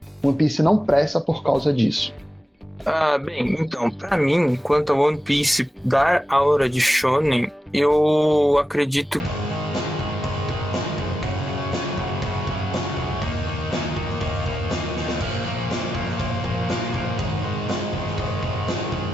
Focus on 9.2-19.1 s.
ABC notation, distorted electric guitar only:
X:1
M:4/4
L:1/8
Q:1/4=121
K:Abmix
V:1 name="Distorted electric guitar" clef=bass
[A,,E,A,] [A,,E,A,] [A,,E,A,] [A,,E,A,] [A,,E,A,] [A,,E,A,] [A,,E,A,] [A,,E,A,] | [G,,D,G,] [G,,D,G,] [G,,D,G,] [G,,D,G,] [G,,D,G,] [G,,D,G,] [G,,D,G,] [G,,D,G,] | [E,B,E] [E,B,E] [E,B,E] [E,B,E] [E,B,E] [E,B,E] [E,B,E] [E,B,E] | [B,,F,B,] [B,,F,B,] [B,,F,B,] [B,,F,B,] [B,,F,B,] [B,,F,B,] [B,,F,B,] [B,,F,B,] |
[A,,E,A,] [A,,E,A,] [A,,E,A,] [A,,E,A,] [A,,E,A,] [A,,E,A,] [A,,E,A,] [A,,E,A,] |]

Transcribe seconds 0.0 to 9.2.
One Piece não presta por causa disso. Ah, bem, então, para mim, quanto ao One Piece dar aura de shonen, eu acredito